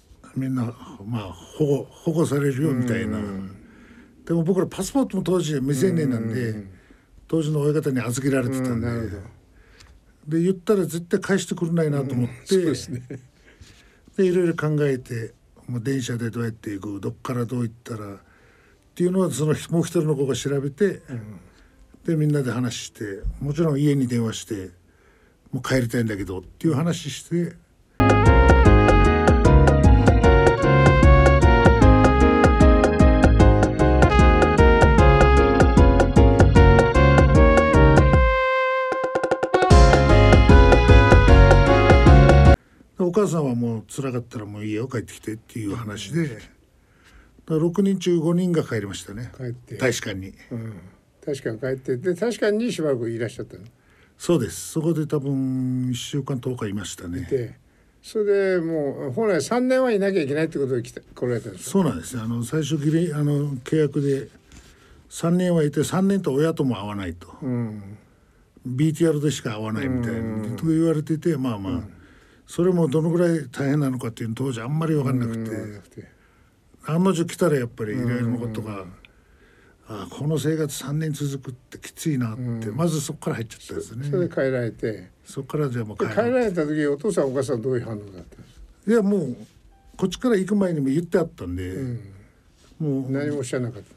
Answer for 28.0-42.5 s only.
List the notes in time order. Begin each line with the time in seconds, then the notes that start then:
Already playing: G#1 F3 C4 C#4 F4 G#4 D#5
28.09 snare, closed hi-hat
28.23 C2 C#4 F4 G#4 A#4 C5, kick, closed hi-hat
28.49 kick, snare, closed hi-hat
28.64 G#1 G#2 D#3 G#3 D#4 F#4 G#4 C5, kick, closed hi-hat
28.88 F#1, snare, closed hi-hat
29.05 D#2 D#4 F#4 G#4 D#5, closed hi-hat
29.28 kick, snare, closed hi-hat
29.44 C#2 C#3 A#3 B3 D#4 F4 A#4 B4, kick, closed hi-hat
29.67 D#5, snare, closed hi-hat
29.84 G#1 G#5, kick, closed hi-hat
30.06 F5, kick, snare, closed hi-hat
30.23 F#1 C#4 F4 F#4 A#4, kick, closed hi-hat
30.47 A#1, snare, closed hi-hat
30.58 C#5
30.62 C#2 C#4 F4 F#4 A#4 C5, closed hi-hat
30.86 kick, snare, closed hi-hat
31.02 C#2 C#4 F4 F#4 C#5, kick, closed hi-hat
31.26 snare, closed hi-hat
31.41 A#1 C#4 F4 F#4 A#4, kick, closed hi-hat
31.65 A1, kick, snare, closed hi-hat
31.81 G#1 G#2 D#3 G#3 C4 D#4 G#4 C5, kick, closed hi-hat
32.04 C2, snare, closed hi-hat
32.20 D#2 C4 D#4 G#4 A#4, closed hi-hat
32.44 kick, snare, closed hi-hat
32.60 D#2 C4 D#4 G#4 D#5, kick, closed hi-hat
32.84 snare, closed hi-hat
32.99 A#1 C4 D#4 G#4 D#5, kick, closed hi-hat
33.23 A1, kick, snare, closed hi-hat
33.39 G#1 G#2 D#4 F#4 G#4 C5, kick, closed hi-hat
33.62 A#1, snare, closed hi-hat
33.79 C2 D#4 F#4 G#4 C5, closed hi-hat
34.02 F4, kick, snare, closed hi-hat
34.10 G#4
34.19 D#2 D#4 F#4 G#4 C5, kick, closed hi-hat
34.42 snare, closed hi-hat
34.58 D#2 D#4 F#4 G#4 A#4, kick, closed hi-hat
34.81 D2, kick, snare, closed hi-hat
34.98 C#2 C#3 C4 C#4 F4 G#4 C5, kick, closed hi-hat
35.21 C2, snare, closed hi-hat
35.37 G#1 C#4 F4 G#4 A#4, closed hi-hat
35.60 kick, snare, closed hi-hat
35.76 F1 B3 C#4 F4 G#4 B4, kick, closed hi-hat
36.00 snare, closed hi-hat
36.16 G#1 C#4 F4 G#4 A#4, kick, closed hi-hat
36.39 G1, kick, snare, closed hi-hat
36.55 F#1 A#3 C#4 F4 F#4 A#4, kick, closed hi-hat
36.79 A#1, snare, closed hi-hat
36.95 C#2 C#4 F4 F#4 C5 C#5, closed hi-hat
37.18 kick, snare, closed hi-hat
37.28 C5
37.34 D#2 D#3 C#4 D#4 G4 A#4 C#5, kick, closed hi-hat
37.57 snare, closed hi-hat
37.73 C#2 C#4 D#4 G4 A#4 C#5, kick, closed hi-hat
37.96 C5, kick, snare, closed hi-hat
38.13 kick, snare
38.92 snare
39.04 snare
39.15 snare
39.23 snare
39.31 snare
39.43 snare
39.54 F#4, snare
39.62 snare
39.70 C#2 C#3 G#3 C4 C#4 F4 G#4 C5 F5 C6, kick, crash, ride
39.93 snare, ride
40.09 G#1 C4 C#4 F4 G#4 D#5, ride
40.33 kick, snare, ride
40.49 F1 C#4 F4 G#4 B4 B5, kick, ride
40.72 A#1, snare, ride
40.88 G#1 C#4 F4 G#4 B4, kick, ride
41.11 G1, kick, snare, ride
41.27 F#1 C#4 F4 F#4 A#4 C#5, kick, ride
41.51 snare, ride
41.66 G#1 C#4 F4 F#4 G#4 C#5, ride
41.90 A#1, kick, snare, ride
42.06 C#2 A#3 C#4 F4 F#4 C5, kick, ride
42.29 C#2, snare, ride
42.45 G#1 C#4 F4 F#4 C#5, kick, ride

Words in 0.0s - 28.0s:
みんなまあ保護保護されるよみたいな、でも僕らパスポートも当時未成年なんで、当時の親方に預けられてたんで、で言ったら絶対返してくれないなと思って、でいろいろ考えてもう電車でどうやって行くどっからどう行ったらっていうのはそのもう一人の子が調べて、うん、でみんなで話してもちろん家に電話してもう帰りたいんだけどっていう話して